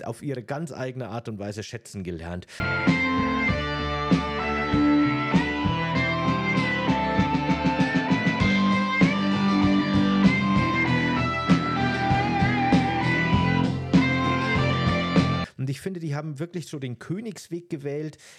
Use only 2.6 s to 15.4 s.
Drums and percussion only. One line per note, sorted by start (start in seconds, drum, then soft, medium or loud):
2.87 snare medium
2.87 open hi-hat soft
2.87 tambourine medium
3.18 kick medium
3.49 kick loud
3.49 open hi-hat medium
4.11 snare loud
4.11 open hi-hat soft
4.11 tambourine medium
4.73 kick loud
4.73 open hi-hat soft
5.34 snare loud
5.34 open hi-hat soft
5.34 tambourine medium
5.65 kick medium
5.96 snare medium
6.27 snare medium
6.56 snare medium
6.56 tambourine medium
6.88 snare medium
7.18 kick loud
7.18 snare medium
7.33 snare medium
7.49 snare medium
7.65 snare medium
7.79 snare medium
7.79 tambourine medium
7.95 snare medium
8.10 snare medium
8.25 snare medium
8.40 kick loud
8.40 crash loud
8.40 tambourine soft
8.71 open hi-hat medium
8.71 tambourine medium
9.01 snare loud
9.01 open hi-hat medium
9.01 tambourine medium
9.18 tambourine soft
9.32 open hi-hat medium
9.49 tambourine medium
9.62 kick medium
9.62 open hi-hat medium
9.94 kick medium
9.94 open hi-hat soft
9.94 tambourine medium
10.24 snare loud
10.24 open hi-hat medium
10.24 tambourine medium
10.41 tambourine soft
10.56 kick loud
10.56 open hi-hat medium
10.56 tambourine medium
10.72 snare soft
10.87 open hi-hat medium
10.87 tambourine soft
11.19 open hi-hat soft
11.49 snare loud
11.49 open hi-hat medium
11.49 tambourine medium
11.64 tambourine soft
11.80 open hi-hat medium
11.94 tambourine medium
12.10 kick medium
12.10 open hi-hat medium
12.39 kick medium
12.39 open hi-hat medium
12.39 tambourine medium
12.72 snare loud
12.72 open hi-hat medium
12.72 tambourine loud
13.03 open hi-hat medium
13.03 tambourine medium
13.33 kick loud
13.33 open hi-hat medium
13.33 tambourine soft
13.64 open hi-hat medium
13.64 tambourine medium
13.94 snare loud
13.94 open hi-hat medium
13.94 tambourine medium
14.12 tambourine soft
14.24 open hi-hat medium
14.41 tambourine medium
14.55 kick medium
14.55 open hi-hat medium
14.71 snare soft
14.86 kick medium
14.86 open hi-hat medium
14.86 tambourine medium
15.16 snare loud
15.16 open hi-hat medium
15.16 tambourine loud
15.34 tambourine soft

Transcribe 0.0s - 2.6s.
auf ihre ganz eigene Art und Weise schätzen gelernt.